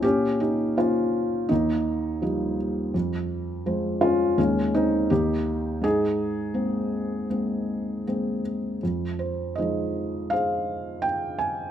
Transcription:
<<
  \new Staff \with { instrumentName = "Felt piano" } { \time 4/4 \key aes \major \tempo 4 = 82 << { g'8 g'8 f'4 ees'4. r8 | r4. f'8 des'8 ees'8 g'4 | aes'2.~ aes'8 r8 | \key f \minor r8 c''8 ees''4 f''4 g''8 aes''8 | } \\ { des'8 ees'8 r4 bes4. r8 | r4. des'8 aes8 c'8 ees'4 | ees'2.~ ees'8 r8 | r4 <aes' c''>4 <aes' c''>2 | } >> }
  \new Staff \with { instrumentName = "Felt piano" } { \clef bass \time 4/4 \key aes \major bes,4 <bes des' c''>4 ees,4 <f g ees'>4 | f,4 <f aes c''>4 ees,4 ees,4 | aes,4 <aes bes c'>4 <aes bes c'>4 <aes bes c'>4 | \key f \minor f,4 <f aes ees'>2. | }
>>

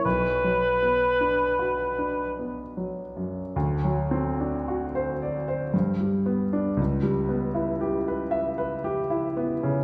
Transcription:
<<
  \new Staff \with { instrumentName = "Cor anglais" } { \time 3/4 \key d \major \tempo 4 = 56 b'2 r4 | r2. | r2. | }
  \new Staff \with { instrumentName = "Grand piano" } { \time 3/4 \key d \major \tuplet 3/2 { b,,8 fis8 b8 d'8 fis'8 d'8 b8 fis8 fis,8 } | d,16 fis16 c'16 d'16 fis'16 c''16 d''16 c''16 g,16 g16 b16 d'16 | cis,16 g16 b16 e'16 g'16 b'16 e''16 b'16 g'16 e'16 b16 cis16 | }
>>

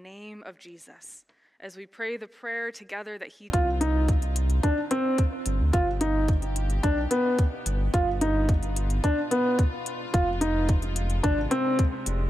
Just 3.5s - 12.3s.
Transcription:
<<
  \new Staff \with { instrumentName = "Felt piano" } { \time 4/4 \key g \phrygian \tempo 4 = 109 f'8 ees'4 r8 d'8 c'4 r8 | f'8 ees'4 r8 d'8 b4 r8 | f'8 ees'4 r8 d'8 b4 r8 | f'8 ees'4 r8 d'8 c'4 r8 | }
  \new Staff \with { instrumentName = "String section" } { \time 4/4 \key g \phrygian << { f'1 | g'1 | f'1~ | f'1 | } \\ { <ees c'>1 | <b, b>1~ | <b, b>1 | <c aes>1 | } >> }
  \new Staff \with { instrumentName = "Analog synth bass" } { \clef bass \time 4/4 \key g \phrygian c,2 r4. g,,16 d,16 | g,,2 b,,8 r4 g,,8 | g,,2 r2 | f,,2 aes,,8 r4 f,,8 | }
  \new DrumStaff \with { instrumentName = "Drums" } \drummode { \time 4/4 <hh bd>8 hh8 <hh bd>16 hh16 hh16 hh16 <hh bd>8 hh8 <hh bd>8 hh8 | <hh bd>8 hh8 <hh bd>16 hh16 hh16 hh16 <hh bd>8 hh8 <hh bd>8 hh8 | <hh bd>8 hh8 <hh bd>16 hh16 hh16 hh16 <hh bd>8 hh8 <hh bd>8 hh8 | <hh bd>8 hh8 <hh bd>16 hh16 hh16 hh16 <hh bd>8 hh8 <hh bd>8 hh8 | }
>>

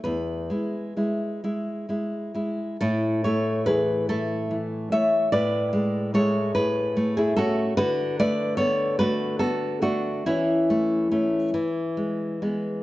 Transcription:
\new Staff \with { instrumentName = "Nylon-string guitar" } { \time 6/8 \key a \major \tempo 4. = 47 << { b'2~ b'8 r8 | <e' a'>8 <a' cis''>8 <gis' b'>8 <e' a'>4 <cis'' e''>8 | <b' d''>4 <a' cis''>8 <gis' b'>8. <e' gis'>16 <fis' a'>8 | <fis' b'>8 <b' d''>8 <a' cis''>8 <fis' b'>8 <fis' a'>8 <d' fis'>8 |
<cis' e'>2~ <cis' e'>8 r8 | } \\ { e,8 <gis e'>8 <gis e'>8 <gis e'>8 <gis e'>8 <gis e'>8 | a,8 a8 e8 a8 e8 a8 | a,8 gis8 <gis e'>8 a,8 a8 <a cis'>8 | d8 a8 b8 a8 b8 a8 |
e8 a8 <a cis'>8 e8 gis8 <gis b>8 | } >> }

